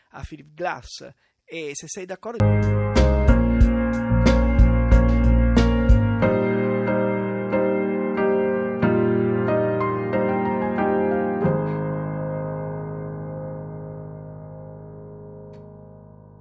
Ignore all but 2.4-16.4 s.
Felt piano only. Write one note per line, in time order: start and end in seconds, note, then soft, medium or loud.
2.40 3.30 G#2 medium
2.40 2.96 G#3 medium
2.40 2.96 D#4 medium
2.40 3.29 G4 medium
2.40 2.96 C5 loud
2.96 3.28 G#3 medium
2.96 3.28 D#4 medium
2.96 3.27 C5 medium
3.28 4.22 A#2 medium
3.28 4.17 A#3 medium
3.28 4.17 C#4 medium
3.28 4.17 C5 medium
4.26 4.85 A#3 medium
4.26 4.85 C#4 medium
4.26 4.85 C5 medium
4.91 5.50 A#3 medium
4.91 5.50 C#4 medium
4.91 5.50 C5 medium
5.56 6.16 A#3 medium
5.56 6.16 C#4 medium
5.56 6.16 A#4 medium
6.22 7.15 A#2 medium
6.22 6.81 G3 medium
6.22 6.81 D#4 medium
6.22 6.81 C5 loud
6.87 7.46 G3 medium
6.87 7.46 D#4 medium
6.87 7.46 C5 medium
7.52 8.11 G3 medium
7.52 8.11 D#4 medium
7.52 8.12 C5 medium
8.17 8.76 G3 medium
8.17 8.76 D#4 medium
8.17 8.76 G4 medium
8.82 9.76 A#2 medium
8.82 9.42 G3 medium
8.82 9.42 D#4 medium
8.82 9.42 F4 medium
9.48 10.07 G3 medium
9.48 10.07 D#4 medium
9.48 10.07 D#5 medium
9.80 10.11 C6 medium
10.13 10.72 G3 medium
10.13 10.72 D#4 medium
10.13 10.72 C5 medium
10.13 10.28 A#5 medium
10.29 10.44 G5 soft
10.45 10.60 A#5 medium
10.62 10.77 G#5 soft
10.78 11.37 G3 medium
10.78 11.37 D#4 medium
10.78 11.37 G4 medium
10.78 11.08 G5 medium
11.11 11.41 F5 soft
11.41 15.50 G#1 medium
11.41 15.49 G#3 medium
11.41 15.50 D#4 medium
11.41 15.51 C5 medium